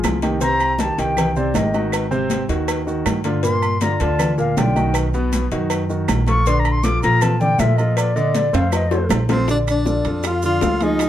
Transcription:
Already playing: grand piano F3 F4 G#4
0.04 upright bass C2, cowbell, high conga, low timbale, low agogo, claves, maracas
0.22 grand piano D#3 D#4 G4, cowbell, high conga, low agogo, maracas
0.41 grand piano C3 C4 C5, flute A#5, cowbell, high conga, maracas
0.60 high conga, low agogo, claves, maracas
0.79 grand piano D#3 D#4 G4, flute A5, cowbell, high conga, low timbale, low agogo, maracas
0.98 upright bass C2, grand piano D#3 D#4 G4, flute G5, cowbell, high conga, low agogo, maracas
1.17 cowbell, high conga, low conga, low agogo, claves, maracas
1.36 grand piano C3 C4 C5, flute D5, high conga, maracas
1.54 upright bass G#1, grand piano D#3 D#4 G4, flute D#5, cowbell, high conga, low timbale, low agogo, maracas
1.74 grand piano D#3 D#4 F#4, high conga, low agogo, maracas
1.92 cowbell, high conga, low agogo, claves, maracas
2.11 grand piano C3 C4 C5, high conga, maracas
2.30 cowbell, high conga, low timbale, low agogo, maracas
2.49 upright bass D#2, grand piano D#3 D#4 F#4, cowbell, maracas
2.68 cowbell, high conga, low agogo, claves, maracas
2.87 grand piano D#3 D#4 F#4, high conga, maracas
3.06 upright bass G2, cowbell, high conga, low timbale, low agogo, claves, maracas
3.24 grand piano D3 D4 F4, cowbell, high conga, low agogo, maracas
3.43 grand piano A#2 A#3 A#4, flute C6, cowbell, high conga, maracas
3.62 high conga, low agogo, claves, maracas
3.81 grand piano D3 D4 F4, flute A#5, cowbell, high conga, low timbale, low agogo, maracas
4.00 upright bass D2, grand piano D3 D4 F4, flute A5, cowbell, high conga, low agogo, maracas
4.19 cowbell, high conga, low conga, low agogo, claves, maracas
4.38 grand piano A#2 A#3 A#4, flute F5, high conga, maracas
4.57 upright bass B1, grand piano D3 D4 F4, flute G5, cowbell, high conga, low timbale, low agogo, maracas
4.75 grand piano D#3 D#4 F#4, high conga, low agogo, maracas
4.94 cowbell, low agogo, claves, maracas
5.14 grand piano B2 B3 B4, high conga, maracas
5.33 cowbell, high conga, low timbale, low agogo, maracas
5.51 upright bass F#2, grand piano D#3 D#4 F#4, cowbell, maracas
5.70 cowbell, high conga, low agogo, claves, maracas
5.89 grand piano D#3 D#4 F#4, high conga, maracas
6.08 upright bass A#1, cowbell, high conga, low timbale, low agogo, claves, maracas
6.26 grand piano F3 F4 A4, flute C#6, cowbell, high conga, low agogo, maracas
6.46 grand piano D3 D4 D5, flute C6, cowbell, high conga, maracas
6.60 flute A#5
6.65 high conga, low agogo, claves, maracas
6.72 flute C6
6.83 grand piano F3 F4 A4, flute D6, cowbell, high conga, low timbale, low agogo, maracas
7.03 upright bass A#2, grand piano F3 F4 A4, flute A#5, cowbell, high conga, low agogo, maracas
7.21 flute A5, cowbell, high conga, low conga, low agogo, claves, maracas
7.40 grand piano D3 D4 D5, flute G5, high conga, low conga, maracas
7.58 upright bass A#2, grand piano F3 F4 A4, flute E5, cowbell, high conga, low timbale, low agogo, maracas
7.77 grand piano F3 F4 A4, flute D#5, low agogo, maracas
7.97 flute D5, cowbell, high conga, low agogo, claves, maracas
8.16 grand piano D3 D4 D5, flute D#5, high conga, maracas
8.34 flute D5, cowbell, high conga, low timbale, low agogo, maracas
8.53 upright bass F2, grand piano A3 A4 C5, flute F5, cowbell, high timbale, maracas
8.72 flute D#5, cowbell, high bongo, high conga, low agogo, claves, maracas
8.91 grand piano A3 A4 C5, high bongo, high conga, maracas
9.09 upright bass A#1, cowbell, low bongo, high conga, low timbale, low agogo, claves, maracas
9.29 grand piano F3 F4 A4, tenor saxophone C4, flute C5, cowbell, low bongo, high conga, low timbale, low agogo, maracas
9.48 grand piano D3 D4 D5, tenor saxophone D4, flute D5, high bongo, high timbale, maracas
9.67 tenor saxophone D4, flute D5, high conga, high timbale, claves, maracas
9.86 grand piano F3 F4 A4, high bongo, high conga, low timbale, maracas
10.05 upright bass F2, grand piano F3 F4 A4, high conga, high timbale, maracas
10.23 tenor saxophone F4, flute F5, high bongo, high conga, high timbale, claves, maracas
10.42 grand piano D3 D4 D5, tenor saxophone F4, flute F5, high conga, maracas
10.61 upright bass C#2, grand piano F3 F4 A4, high bongo, low bongo, high conga, high timbale, low timbale, maracas
10.81 grand piano F3 F4 G#4, tenor saxophone D#4, flute D#5, high conga, high timbale, maracas
10.99 high bongo, high timbale, claves, maracas

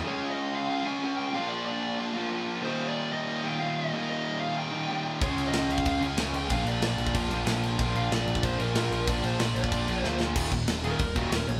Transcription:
0.03 overdriven electric guitar C#3 G#3 C#4, distorted electric guitar C#3 G#3 C#4 F4 G#4
0.07 lead electric guitar C#5
0.31 lead electric guitar D#5
0.55 lead electric guitar F5
0.68 distorted electric guitar C#3 G#3 C#4 F4 G#4
0.83 overdriven electric guitar C#3 G#3 C#4, lead electric guitar G#5
1.00 overdriven electric guitar C#3 G#3
1.04 overdriven electric guitar C#4
1.17 lead electric guitar G5
1.32 overdriven electric guitar A#2 F3 A#3, distorted electric guitar A#2 F3 A#3 D4, lead electric guitar F5
1.36 distorted electric guitar F4
1.49 lead electric guitar D5
1.66 lead electric guitar D5
1.99 distorted electric guitar A#2 F3 A#3 D4 F4
2.13 overdriven electric guitar A#2 F3 A#3
2.29 overdriven electric guitar A#2 F3 A#3
2.61 overdriven electric guitar D#2 A#2, distorted electric guitar D#2 A#2 D#3 G3 A#3, lead electric guitar C5
2.65 overdriven electric guitar D#3, distorted electric guitar D#4
2.88 lead electric guitar D5
3.12 lead electric guitar D#5
3.28 distorted electric guitar D#2 A#2 D#3 G3 A#3 D#4
3.42 overdriven electric guitar D#2 A#2 D#3, lead electric guitar G5
3.59 overdriven electric guitar D#2 A#2 D#3, lead electric guitar F5
3.75 lead electric guitar D#5
3.91 overdriven electric guitar D#2 A#2 D#3, distorted electric guitar D#2 A#2 D#3 G3 A#3 D#4
4.09 lead electric guitar D#5
4.40 lead electric guitar F5
4.56 distorted electric guitar D#2 A#2 D#3 G3 A#3 D#4, lead electric guitar G5
4.71 overdriven electric guitar D#2 A#2 D#3
4.87 overdriven electric guitar D#2 A#2 D#3
5.20 picked electric bass C#2, overdriven electric guitar C#3 G#3 C#4, distorted electric guitar C#3 G#3 C#4 F4 G#4, lead electric guitar C#5, kick, crash
5.36 picked electric bass C#2, crash
5.48 lead electric guitar D#5
5.53 picked electric bass C#2, snare, crash
5.69 picked electric bass C#2, lead electric guitar F5, crash
5.78 kick
5.85 picked electric bass C#2, distorted electric guitar C#3 G#3 C#4 F4 G#4, kick, crash
6.01 picked electric bass C#2, overdriven electric guitar C#3 G#3 C#4, lead electric guitar G#5, crash
6.16 picked electric bass C#2, overdriven electric guitar C#3 G#3 C#4, snare, crash
6.33 picked electric bass C#2, lead electric guitar G5, crash
6.49 picked electric bass A#1, overdriven electric guitar A#2 F3 A#3, distorted electric guitar A#2 F3 A#3 D4 F4, lead electric guitar F5, kick, crash
6.65 picked electric bass A#1, lead electric guitar D5, crash
6.81 picked electric bass A#1, lead electric guitar D5, snare, crash
6.98 picked electric bass A#1, crash
7.07 kick
7.13 picked electric bass A#1, distorted electric guitar A#2 F3 A#3 D4 F4, kick, crash
7.29 picked electric bass A#1, overdriven electric guitar A#2 F3 A#3, crash
7.45 picked electric bass A#1, overdriven electric guitar A#2 F3 A#3, snare, crash
7.63 crash
7.78 picked electric bass A#1, overdriven electric guitar A#2 F3 A#3, distorted electric guitar A#2 F3 A#3 D4 F4, kick, crash
7.95 picked electric bass A#1, lead electric guitar F5, crash
8.11 picked electric bass A#1, lead electric guitar D5, snare, crash
8.27 picked electric bass A#1, crash
8.35 kick
8.43 picked electric bass A#1, distorted electric guitar A#2 F3 A#3 D4 F4, lead electric guitar C5, kick, crash
8.58 picked electric bass A#1, overdriven electric guitar A#2 F3 A#3, lead electric guitar A#4, crash
8.73 overdriven electric guitar A#2 F3 A#3, picked electric bass A#2, snare, crash
8.91 picked electric bass A#1, crash
9.06 picked electric bass A#1, overdriven electric guitar A#2 F3 A#3, distorted electric guitar A#2 F3 A#3 D4, lead electric guitar D5, kick, crash
9.10 distorted electric guitar F4
9.23 picked electric bass A#1, lead electric guitar C5, crash
9.39 picked electric bass A#1, lead electric guitar D5, snare, crash
9.55 picked electric bass A#1, lead electric guitar D5, crash
9.64 kick
9.72 picked electric bass A#1, distorted electric guitar A#2 F3 A#3 D4 F4, kick, crash
9.86 picked electric bass A#1, overdriven electric guitar A#2 F3 A#3, crash
10.01 picked electric bass D2, overdriven electric guitar A#2 F3, lead electric guitar C5, snare
10.06 overdriven electric guitar A#3
10.20 snare
10.35 picked electric bass D#1, overdriven electric guitar D#2 A#2 D#3, distorted electric guitar D#2 A#2 D#3, kick, crash
10.51 picked electric bass D#1, overdriven electric guitar D#2 A#2, distorted electric guitar D#2 A#2, kick, crash
10.67 picked electric bass D#1, overdriven electric guitar D#2 A#2, distorted electric guitar D#2 A#2, snare, crash
10.83 overdriven electric guitar D#2 A#2 D#3, distorted electric guitar D#2 A#2 D#3, lead electric guitar A#4, crash
10.99 picked electric bass D#1, overdriven electric guitar D#2 A#2, distorted electric guitar D#2 A#2, kick, crash
11.15 overdriven electric guitar D#2 A#2 D#3, distorted electric guitar D#2 A#2 D#3, lead electric guitar F#4, kick, crash
11.31 picked electric bass D#1, overdriven electric guitar D#2 A#2, distorted electric guitar D#2 A#2, lead electric guitar A#4, snare, crash
11.48 picked electric bass A#1, overdriven electric guitar D#2 A#2, distorted electric guitar D#2 A#2, lead electric guitar C#5, crash

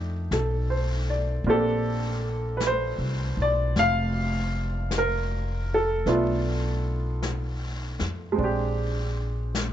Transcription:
Already playing: upright bass F2, grand piano A3 D4 D#4 G4 A#4
0.31 upright bass B1, grand piano A4, brush sweep, snare, hi-hat pedal
0.70 grand piano C5
1.10 grand piano D5
1.44 upright bass A#1, grand piano A#3 C4 D4, brush sweep
1.49 grand piano G4 A4
2.57 grand piano B4, brush sweep, snare, hi-hat pedal
2.67 grand piano C5
2.98 upright bass C2
3.37 upright bass B1
3.42 grand piano D5
3.76 upright bass F1, grand piano F5, brush sweep, snare
4.91 brush sweep, snare, hi-hat pedal
4.98 grand piano A#4
5.74 grand piano A4
6.06 upright bass B1, grand piano A3 B3 D4 F4, brush sweep, snare
7.22 brush sweep, snare, hi-hat pedal
7.99 upright bass F2, snare
8.32 grand piano G#3 C4
8.38 upright bass A#1, grand piano D4, brush sweep
8.44 grand piano G4
9.55 brush sweep, snare, hi-hat pedal

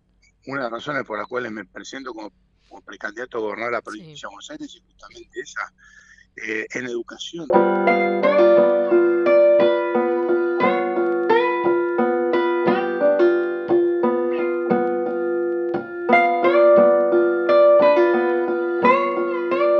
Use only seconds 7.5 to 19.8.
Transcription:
7.53 steel-string acoustic guitar G2 G3 B3 F4 B4, kick
7.87 steel-string acoustic guitar B3, resonator guitar played with a steel bar F5
8.22 steel-string acoustic guitar D4, resonator guitar played with a steel bar D5
8.38 steel-string acoustic guitar F4
8.56 steel-string acoustic guitar G3 B3, kick
8.91 steel-string acoustic guitar F4, resonator guitar played with a steel bar C5
9.26 resonator guitar played with a steel bar D5
9.59 steel-string acoustic guitar G2 F4, resonator guitar played with a steel bar B4, kick
9.95 steel-string acoustic guitar B3
10.29 steel-string acoustic guitar F4
10.60 steel-string acoustic guitar G3 B3, resonator guitar played with a steel bar C#5, kick
10.96 steel-string acoustic guitar F4
11.29 resonator guitar played with a steel bar B4
11.64 steel-string acoustic guitar G2 F4, kick
11.98 steel-string acoustic guitar B3
12.33 steel-string acoustic guitar F4, resonator guitar played with a steel bar B4
12.66 steel-string acoustic guitar G3 B3, resonator guitar played with a steel bar G4, kick
13.01 steel-string acoustic guitar D4
13.19 steel-string acoustic guitar F4
13.68 steel-string acoustic guitar G2 F4, kick
14.03 steel-string acoustic guitar B3
14.38 steel-string acoustic guitar F4, resonator guitar played with a steel bar F4
14.70 steel-string acoustic guitar G3 B3, kick
15.06 steel-string acoustic guitar F4
15.74 steel-string acoustic guitar G2 F4, kick
16.09 steel-string acoustic guitar B3, resonator guitar played with a steel bar F5
16.43 steel-string acoustic guitar F4, resonator guitar played with a steel bar D5
16.76 steel-string acoustic guitar G3 B3, kick
17.12 steel-string acoustic guitar F4
17.49 resonator guitar played with a steel bar D5
17.79 steel-string acoustic guitar G2 D4, resonator guitar played with a steel bar B4, kick
17.96 steel-string acoustic guitar F4
18.14 steel-string acoustic guitar B3
18.48 steel-string acoustic guitar F4
18.82 steel-string acoustic guitar G3 B3, resonator guitar played with a steel bar C#5, kick
19.16 steel-string acoustic guitar F4
19.37 resonator guitar played with a steel bar B4
19.51 resonator guitar played with a steel bar D5

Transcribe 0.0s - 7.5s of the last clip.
una de las razones por las cuales me presento como, como precandidato a gobernador de la provincia de Buenos Aires es justamente esa. eh, en educación.